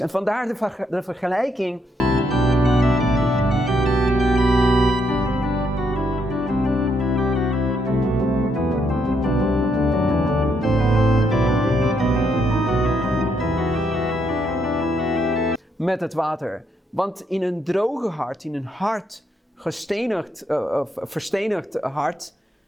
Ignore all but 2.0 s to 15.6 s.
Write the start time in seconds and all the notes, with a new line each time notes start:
Already playing: C2 C3 E4 A5
2.30 B1 B2 D4 G5
2.65 F#5
2.82 E5
3.00 A1 A2 D5
3.16 E5
3.34 G1 G2
3.51 F#5
3.67 B1 B2 G4 G5
3.85 A5
4.20 G5
4.37 B5
5.09 G1 G2 D4
5.26 C4
5.43 D4
5.77 F#4
5.96 E4
6.31 D4
6.49 C2 C3 C4
6.65 D4
7.00 E4
7.18 G4
7.35 F#4
7.53 E4
7.87 C2 C3 A3
8.04 B1 B2
8.21 C2 C3
8.56 E2 E3 B3
8.73 D2 D3
8.90 C4
9.07 C2 C3
9.24 B1 B2 D4
9.41 C2 C3
9.75 D2 D3
9.93 F#2 F#3
10.10 E2 E3
10.28 D2 D3
10.63 A1 A2 C4 C5
10.80 B3
10.96 C4
11.31 B1 B2 E4 D5
11.47 D4
11.65 C2 C3
11.82 C4
12.00 B1 B2 B3 D#5
12.16 C4
12.33 A1 A2
12.51 D#4
12.68 B1 B2 F#4
12.85 E4
13.04 C2 C3 D#4
13.40 E2 E3 E4 E5
13.57 F#4
13.75 G4
13.93 F#4
14.11 E4
14.29 D4
14.47 C4
14.64 D4
14.82 E4
14.99 F#4
15.17 G4
15.36 A4